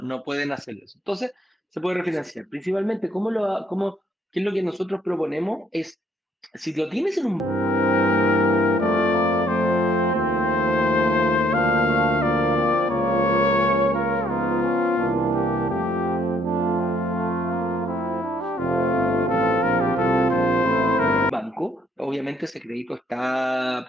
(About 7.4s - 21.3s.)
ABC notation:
X:1
M:4/4
L:1/16
Q:1/4=87
K:F
V:1 name="Trumpet"
B8 d4 c4 | c8 f4 d4 | _d6 B2 F6 G2 | G3 z F8 E3 G |
F4 A2 B G A2 c4 B2 |]
V:2 name="Flugelhorn"
C8 A,2 B,2 C4- | C6 z2 D2 A,2 B,2 C2 | B,4 _D2 F2 _E2 D2 =D4 | C4 D2 C2 A,2 B,2 C2 D2 |
F12 E4 |]
V:3 name="French horn"
C4 B,4 A,4 A,4 | A,8 B,4 B,4 | B,6 z2 _C4 B,4 | A,4 A,8- A,2 z2 |
C4 C12 |]
V:4 name="Trombone" clef=bass
E,8 F,4 F,4 | F,8 F,4 F,4 | F,6 z2 F,4 E,4 | F,4 F,8- F,2 z2 |
A,4 F,4 F,4 A,4 |]
V:5 name="Tuba" clef=bass
G,,8 F,,8 | _E,,8 D,,8 | _D,,8- D,,2 z2 C,,4 | F,,12- F,,2 z2 |
F,,,2 G,,,2 A,,,2 B,,,2 C,,2 B,,,2 A,,,2 G,,,2 |]